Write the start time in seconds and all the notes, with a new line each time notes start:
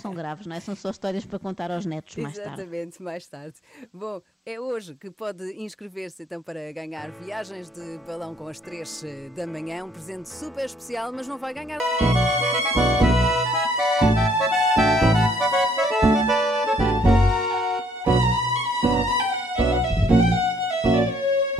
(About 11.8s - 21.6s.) Already playing: B4 E5 B5
12.00 B1 B2 D3 G#3 B3 E4 C#6
12.15 D5 F#5
12.41 B4 D5
12.53 B4 E5
12.65 E5 G#5
12.75 B1 B2 D3 G#3 B3 E4 D5 F#5
13.00 B1 B2 D3 G#3 B3 E4 B4 E5 B5
13.45 A5
13.53 E5 G#5
13.78 D5 F#5
14.01 A1 D3 A3 D4 F#4 A5
14.16 E5 G5
14.40 C#5 E5
14.52 F#5 A5
14.76 A1 D3 A3 D4 F#4 E5 G5
15.01 A1 E3 G3 C#4 E4 B5
15.14 F#5 A5
15.40 D5 F#5
15.52 C#5 F#5
15.77 C#5 E5
15.82 D5
15.91 A4 E5
16.02 D2 D3 A3 D4 F#4 A5
16.14 D5 F#5
16.28 B4 D5
16.53 A5
16.67 A4 C#5
16.78 A1 D3 A3 D4 F#4 G4 B4
17.04 F#1 C#3 E3 A#3 C#4 F#4 A#4 A#5
17.56 F#5
18.06 B1 B2 F#3 B3 D4 F#4 B5
18.21 A#5
18.33 B5
18.58 C#6
18.70 B5
18.83 F#1 B2 F#3 B3 D4 F#4
18.95 A#5
19.08 B5
19.21 G5
19.33 F#5
19.57 B1 B2 F#3 B3 D4 F#4 E5
19.72 F#5
19.85 E5
19.90 G1
19.97 G#1
20.02 A1
20.09 A#1 A#3 C#4 F#4 F#5
20.21 G5
20.33 F#5
20.59 F#5
20.72 E5
20.84 A#1 A#3 C#4 F#4
20.95 D5
21.09 C#5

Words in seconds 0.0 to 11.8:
são graves, não é? São só histórias para contar aos netos mais tarde. Exatamente, mais tarde. Bom, é hoje que pode inscrever-se então para ganhar viagens de balão com as três eh, da manhã, um presente super especial, mas não vai ganhar